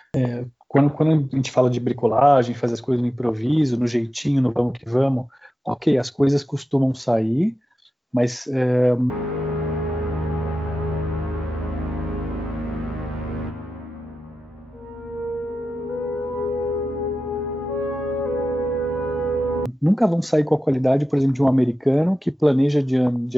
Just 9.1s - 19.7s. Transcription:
Already playing: synth drone G#1 D#2, soft synth lead G#4
13.53 synth drone G#1 D#2, ambient pad B3
14.21 ambient pad G#4
14.72 soft synth lead A#4
14.87 ambient pad C#4
15.89 soft synth lead B4
17.68 soft synth lead C#5
18.25 soft synth lead B4

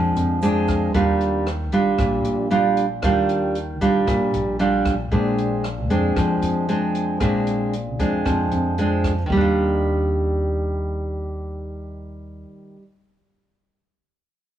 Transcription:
Already playing: upright bass F2, nylon-string guitar F3 G#3 C4 D4
0.16 upright bass F2, closed hi-hat, shaker
0.42 nylon-string guitar G#3 C4 D4, closed hi-hat, shaker
0.67 kick, cross-stick, closed hi-hat, shaker
0.94 upright bass D#2, nylon-string guitar D#3 G3 D4 F4, kick, closed hi-hat
1.21 closed hi-hat
1.47 cross-stick, closed hi-hat
1.72 upright bass A#1, nylon-string guitar G3 D4 F4, closed hi-hat
1.99 upright bass A#1, nylon-string guitar A#2, kick, cross-stick, closed hi-hat
2.25 upright bass A#1, closed hi-hat
2.51 nylon-string guitar G3 D4 F4, closed hi-hat
2.77 closed hi-hat
3.02 upright bass D#2, nylon-string guitar D#3 G3 D4 F4, kick, cross-stick, closed hi-hat
3.29 closed hi-hat
3.55 closed hi-hat
3.81 upright bass A#1, nylon-string guitar G3 D4 F4, kick, closed hi-hat
4.07 upright bass A#1, nylon-string guitar A#2, kick, cross-stick, closed hi-hat
4.34 upright bass A#1, closed hi-hat
4.59 nylon-string guitar G3 D4 F4, closed hi-hat
4.85 kick, cross-stick, closed hi-hat
5.11 upright bass A#1, nylon-string guitar A#2 G#3 C4 D4, kick, closed hi-hat
5.38 closed hi-hat
5.64 cross-stick, closed hi-hat
5.90 upright bass F2, nylon-string guitar G#3 C4 D4, closed hi-hat
6.16 upright bass F2, nylon-string guitar F3, kick, cross-stick, closed hi-hat
6.41 upright bass F2, closed hi-hat
6.68 nylon-string guitar G#3 C4 D4, closed hi-hat
6.95 closed hi-hat
7.20 upright bass A#1, nylon-string guitar A#2 G#3 C4 D4, kick, cross-stick, closed hi-hat
7.47 closed hi-hat
7.73 closed hi-hat
7.99 upright bass F2, nylon-string guitar G#3 C4 D4, kick, closed hi-hat
8.25 upright bass F2, nylon-string guitar F3, kick, cross-stick, closed hi-hat
8.51 upright bass F2, closed hi-hat
8.78 nylon-string guitar G#3 C4 D4, closed hi-hat
9.04 kick, cross-stick, closed hi-hat
9.26 nylon-string guitar D#3
9.30 upright bass D#2, nylon-string guitar G3, kick
9.37 nylon-string guitar D4
9.41 nylon-string guitar F4

